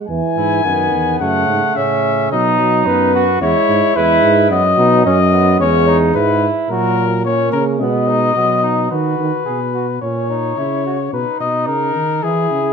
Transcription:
0.07 bass trombone E2, euphonium E3, trumpet G#5
0.36 bass trombone G#2, flugelhorn E4
0.64 bass trombone F#2, euphonium D#3, flugelhorn B3
0.92 bass trombone E2
1.20 bass trombone F#2, euphonium C#3, flugelhorn A3, trumpet F#5
1.48 bass trombone G#2
1.75 bass trombone A2, euphonium C#3, flugelhorn C#4, trumpet E5
2.31 bass trombone B2, euphonium F#3, flugelhorn D#4, trumpet D#5
2.60 euphonium F#3
2.86 bass trombone F#2, euphonium B3, trumpet B4
3.14 flugelhorn F#4
3.41 bass trombone E2, euphonium G#3, flugelhorn E4, trumpet C#5
3.68 bass trombone G#2
3.96 bass trombone E2, euphonium G#3, flugelhorn E4, trumpet B4
4.23 bass trombone G#2
4.50 bass trombone F#2, euphonium F#3, flugelhorn B3, trumpet D#5
4.78 bass trombone B2, flugelhorn D#4
5.05 bass trombone F#2, euphonium F#3, flugelhorn C#4, trumpet D#5
5.33 flugelhorn B3
5.60 bass trombone E2, euphonium G#3, flugelhorn C#4, trumpet C#5
5.87 flugelhorn D#4
6.14 bass trombone G#2, flugelhorn E4, trumpet B4
6.69 bass trombone A#2, euphonium F#3, flugelhorn F#4, trumpet A#4
7.25 euphonium A#3, flugelhorn C#4, trumpet C#5
7.52 bass trombone C#3, trumpet A#4
7.80 bass trombone B2, euphonium G#3, flugelhorn B3, trumpet D#5
8.08 flugelhorn D#4
8.35 bass trombone B2, euphonium F#3, flugelhorn B3
8.62 flugelhorn D#4
8.91 bass trombone D#3, flugelhorn F#4, trumpet B4
9.19 bass trombone D#3
9.46 bass trombone B2, flugelhorn G#4
9.74 flugelhorn F#4
10.02 bass trombone A#2, flugelhorn C#4, trumpet C#5
10.30 flugelhorn D#4
10.57 bass trombone C#3, flugelhorn E4
10.86 flugelhorn F#4
11.13 bass trombone B2, flugelhorn D#4, trumpet B4
11.40 bass trombone B2, trumpet D#5
11.67 bass trombone C#3, trumpet A#4
11.95 bass trombone D#3
12.23 bass trombone E3, flugelhorn E4, trumpet G#4
12.51 bass trombone C#3

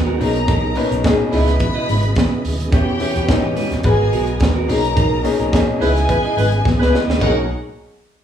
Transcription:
Already playing: fingered electric bass D#2, tonewheel organ G#3 B3 D#4 F#5 A#5, grand piano G#3 F#4 A#4 B4
0.05 clean electric guitar B3 F#4 A#4, high conga
0.18 fingered electric bass B1, grand piano B2 A#3 C#4 D#4 G#4, tonewheel organ B2 A#3 D#5, clean electric guitar D#4 G#4 B4, string section A#4 A#5, open hi-hat
0.34 muted clean electric guitar stroke, closed hi-hat
0.47 fingered electric bass B1, clean electric guitar D#4 G#4 A#4, kick, closed hi-hat, muted conga
0.63 muted clean electric guitar stroke
0.75 grand piano B2 A#3 C#4 D#4 B4, muted clean electric guitar stroke, open hi-hat
0.90 fingered electric bass B1, clean electric guitar D#4 G#4 A#4, closed hi-hat
1.04 grand piano B2 A#3 C#4 D#4 G#4, muted clean electric guitar stroke, kick, snare, closed hi-hat, high conga
1.18 muted clean electric guitar stroke
1.31 fingered electric bass C#2, tonewheel organ C#3 E3 G#3, grand piano C#3 B3 D#4 E4, clean electric guitar E4 B4 D#5, string section B4 B5, open hi-hat
1.46 clean electric guitar E4 B4 D#5, snare, closed hi-hat
1.59 muted clean electric guitar stroke, kick, closed hi-hat, muted conga
1.74 clean electric guitar E4 B4 D#5
1.88 fingered electric bass G#1, clean electric guitar E4 B4 D#5, open hi-hat, muted conga, low conga
2.02 muted clean electric guitar stroke, closed hi-hat
2.15 muted clean electric guitar stroke, kick, snare, closed hi-hat, high conga
2.30 muted clean electric guitar stroke, high conga
2.45 fingered electric bass D#2, open hi-hat
2.58 muted clean electric guitar stroke, closed hi-hat
2.71 fingered electric bass E2, grand piano E3 B3 C#4 G4, tonewheel organ E3 C#4 G4, clean electric guitar C#4 G4 B4, string section G4 G5, kick, closed hi-hat
2.86 muted clean electric guitar stroke
3.00 grand piano E3 B3 C#4 G4, muted clean electric guitar stroke, open hi-hat
3.14 fingered electric bass E2, clean electric guitar C#4 G4 B4, closed hi-hat
3.27 grand piano E3 B3 C#4 D#4, muted clean electric guitar stroke, muted fingered electric bass stroke, kick, snare, closed hi-hat, high conga
3.42 fingered electric bass E3, clean electric guitar C#4 G4 B4
3.56 clean electric guitar C#4 G4 B4, open hi-hat, low conga
3.71 fingered electric bass E2, muted clean electric guitar stroke, snare, closed hi-hat
3.83 fingered electric bass G#1, grand piano G#3 F#4 A#4 B4, tonewheel organ G#3 B3 D#5 A#5, string section G#4 G#5, kick, closed hi-hat, muted conga
3.99 muted clean electric guitar stroke
4.12 fingered electric bass B1, clean electric guitar B3 F#4 A#4, open hi-hat, muted conga
4.26 muted clean electric guitar stroke, closed hi-hat
4.40 fingered electric bass D#2, muted clean electric guitar stroke, kick, snare, closed hi-hat, high conga
4.54 clean electric guitar B3 F#4 A#4, high conga
4.67 fingered electric bass B1, grand piano B2 A#3 C#4 D#4 G#4, tonewheel organ B2 A#3, clean electric guitar D#4 G#4 B4, string section A#4 A#5, open hi-hat
4.83 muted clean electric guitar stroke, closed hi-hat
4.96 fingered electric bass B1, clean electric guitar D#4 G#4 A#4, kick, closed hi-hat
5.12 muted clean electric guitar stroke
5.23 grand piano B2 A#3 C#4 D#4 G#4, open hi-hat
5.38 fingered electric bass B1, clean electric guitar D#4 G#4 A#4, closed hi-hat
5.52 grand piano B2 A#3 C#4 D#4 G#4, muted clean electric guitar stroke, kick, snare, closed hi-hat, high conga
5.67 muted clean electric guitar stroke
5.80 fingered electric bass C#2, grand piano C#3 B3 D#4 E4, tonewheel organ C#3 E3 G#3 B3, clean electric guitar E4 B4 D#5, horn section E4 G#4 B4, string section G#4 G#5, open hi-hat
5.95 clean electric guitar E4 B4 D#5, snare, closed hi-hat
6.08 horn section E4 G#4 B4, muted clean electric guitar stroke, kick, closed hi-hat, muted conga
6.23 clean electric guitar E4 B4 D#5
6.36 fingered electric bass G#1, clean electric guitar E4 B4 D#5, horn section E4 G#4 B4, open hi-hat, muted conga, low conga
6.51 muted clean electric guitar stroke, closed hi-hat
6.65 fingered electric bass B1, muted clean electric guitar stroke, kick, snare, high conga
6.79 fingered electric bass C#2, horn section E4 G#4 B4, muted clean electric guitar stroke, snare, high conga
6.92 clean electric guitar E4 B4 D#5, snare
7.07 fingered electric bass D#2, clean electric guitar E4 B4 D#5, snare, high conga
7.20 fingered electric bass B1, grand piano B2 A#3 C#4 D#4 G#4, tonewheel organ B2 F#3 G#3 A#3 C#4 D#4, horn section F#3 D#4 A#4, string section D#4 C#5 F#5, clean electric guitar D#4 G#4 A#4, kick, crash, muted conga

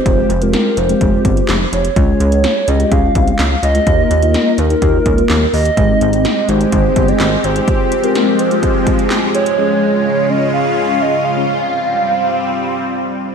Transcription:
0.06 analog synth bass F1, analog polysynth G#3 C4 F4 G4, soft synth lead C5, kick, closed hi-hat
0.30 analog synth bass F1, closed hi-hat
0.42 analog polysynth G#3 C4 F4 G4, soft synth lead A#4, closed hi-hat
0.53 snare, closed hi-hat
0.77 analog synth bass F1, soft synth lead C5, closed hi-hat
0.89 analog polysynth G#3 C4 F4 G4, closed hi-hat
1.01 analog synth bass F1, kick, closed hi-hat
1.25 analog synth bass G1, kick, closed hi-hat
1.37 closed hi-hat
1.49 analog synth bass F1, snare, clap, closed hi-hat
1.73 analog synth bass F1, soft synth lead C#5, closed hi-hat
1.85 closed hi-hat
1.96 analog synth bass C#2, analog polysynth G#3 C#4 F4 G#4, kick, closed hi-hat
2.20 analog synth bass C#2, closed hi-hat
2.32 closed hi-hat
2.44 snare, closed hi-hat
2.68 analog synth bass C#2, analog polysynth G#3 C#4 F4 G4, soft synth lead D#5, closed hi-hat
2.80 closed hi-hat
2.92 analog synth bass C#2, soft synth lead F5, kick, closed hi-hat
3.15 analog synth bass C2, kick, closed hi-hat
3.28 closed hi-hat
3.39 analog synth bass C#2, soft synth lead F5, snare, clap, closed hi-hat
3.63 analog synth bass C#2, soft synth lead D#5, closed hi-hat
3.75 analog polysynth G#3 C#4 F4 G#4, closed hi-hat
3.87 analog synth bass D#2, analog polysynth A#3 D#4 F4 A#4, kick, closed hi-hat
4.10 analog synth bass D#2, closed hi-hat
4.22 analog polysynth A#3 D#4 F4 A#4, closed hi-hat
4.34 snare, closed hi-hat
4.58 analog synth bass D#2, soft synth lead A#4, closed hi-hat
4.70 analog polysynth A#3 D#4 F4 A#4, closed hi-hat
4.82 analog synth bass D#2, kick, closed hi-hat
5.06 analog synth bass C#2, kick, closed hi-hat
5.18 closed hi-hat
5.30 analog synth bass D#2, snare, clap, closed hi-hat
5.53 analog synth bass D#2, soft synth lead D#5, open hi-hat
5.65 closed hi-hat
5.77 analog synth bass G#1, analog polysynth G#3 C4 D#4 G4, analog synth pad G#3 C4 G4, kick, closed hi-hat
6.01 analog synth bass G#1, closed hi-hat
6.13 closed hi-hat
6.25 snare, closed hi-hat
6.49 analog synth bass G#1, analog polysynth G#3 C4 D#4 G4, soft synth lead C5, closed hi-hat
6.61 closed hi-hat
6.72 analog synth bass G#1, soft synth lead C5, kick, closed hi-hat
6.96 analog synth bass G1, kick, closed hi-hat
7.08 soft synth lead D#5, closed hi-hat
7.20 analog synth bass G#1, snare, clap, closed hi-hat
7.44 analog synth bass G#1, soft synth lead C5, closed hi-hat
7.56 analog polysynth G#3 C4 D#4 G4, closed hi-hat
7.68 analog synth pad F3 G#3, analog polysynth G#3 C4 F4 G4, soft synth lead C5, kick, closed hi-hat
7.92 closed hi-hat
8.03 analog polysynth G#3 C4 F4 G4, soft synth lead A#4, closed hi-hat
8.15 snare, closed hi-hat
8.39 soft synth lead C5, closed hi-hat
8.51 analog polysynth G#3 C4 F4 G4, closed hi-hat
8.63 kick, closed hi-hat
8.87 kick, closed hi-hat
8.99 closed hi-hat
9.10 snare, clap, closed hi-hat
9.34 soft synth lead C#5, closed hi-hat
9.46 closed hi-hat
9.58 analog synth pad C#3 C#4 F4, analog polysynth G#3 C#4 F4 G#4
10.29 analog polysynth G#3 C#4 F4 G#4, soft synth lead D#5
10.54 soft synth lead F5
10.77 soft synth lead F5
11.01 soft synth lead D#5
11.25 soft synth lead F5
11.37 analog polysynth G#3 C#4 F4 G#4
11.49 analog synth pad G3 C4

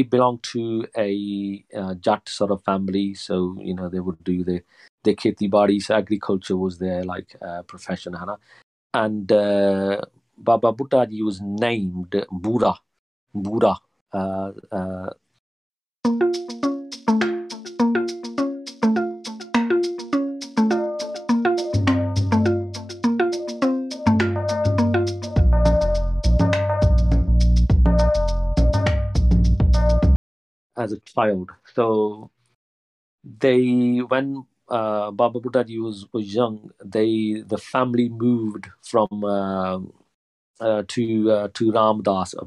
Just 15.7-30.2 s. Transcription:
16.05 synth pluck A#3, shaker
16.21 synth pluck F4
16.34 shaker
16.50 shaker
16.63 synth pluck C#4, shaker
16.92 shaker
17.08 synth pluck A3, shaker
17.21 synth pluck F4, finger snap, shaker
17.50 shaker
17.66 shaker
17.80 synth pluck A#3, shaker
17.95 synth pluck F4
18.09 shaker
18.25 shaker
18.38 synth pluck C#4, shaker
18.67 shaker
18.83 synth pluck A3, shaker
18.96 synth pluck F4, shaker
19.25 shaker
19.41 shaker
19.54 synth pluck A#3, finger snap, shaker
19.70 synth pluck F4
19.84 shaker
19.99 shaker
20.13 synth pluck C#4, shaker
20.42 shaker
20.57 synth pluck A3, shaker
20.71 synth pluck F4, tabla na, shaker
21.00 tabla tin, shaker
21.16 shaker
21.29 synth pluck A#3, shaker
21.45 synth pluck F4
21.58 tabla tin, shaker
21.74 tabla ge, shaker
21.87 synth pluck C4, finger snap, tabla na, shaker
22.16 tabla ge, shaker
22.32 synth pluck A3, tabla tin, shaker
22.45 synth pluck F4, shaker
22.62 tabla tin
22.74 shaker
22.90 shaker
23.04 synth pluck A#3, shaker
23.19 synth pluck F4
23.32 tabla tin, shaker
23.49 shaker
23.62 synth pluck C4, shaker
23.91 tabla tin, shaker
24.06 synth pluck A3, tabla ge, shaker
24.20 synth pluck F4, finger snap, shaker
24.36 tabla na
24.49 tabla na, shaker
24.65 tabla ge, shaker
24.78 synth pluck A#3, shaker
24.94 synth pluck F4
25.07 shaker
25.23 tabla tin, shaker
25.36 sub bass A#1, kick, shaker
25.53 tabla na
25.65 tabla na, tabla tin, low conga, shaker
25.81 sub bass F1, tabla na, shaker
25.95 shaker
26.24 sub bass A#1, tabla tin, shaker
26.40 tabla na, low conga, tabla ge, shaker
26.53 finger snap, shaker
26.69 tabla na
26.82 sub bass A#1, kick, tabla ge, shaker
26.98 tabla tin, shaker
27.12 low conga, shaker
27.27 sub bass A#1, tabla tin
27.41 shaker
27.57 shaker
27.70 sub bass A#1, kick, shaker
27.86 tabla na, low conga
27.99 tabla na, tabla tin, shaker
28.15 sub bass F1, shaker
28.28 shaker
28.57 sub bass A#1, tabla tin, low conga, shaker
28.73 tabla na, tabla ge, shaker
28.86 finger snap, kick, shaker
29.15 sub bass A#1, kick, shaker
29.31 tabla ge, low conga, shaker
29.45 shaker
29.60 sub bass A#1, kick, tabla tin
29.74 tabla na, shaker
29.89 tabla tin, shaker
30.03 sub bass C2, kick, low conga, shaker

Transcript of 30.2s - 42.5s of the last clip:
as a child. So they, when uh, Baba Buddha was, was young, they the family moved from uh, uh, to uh, to Ramdas,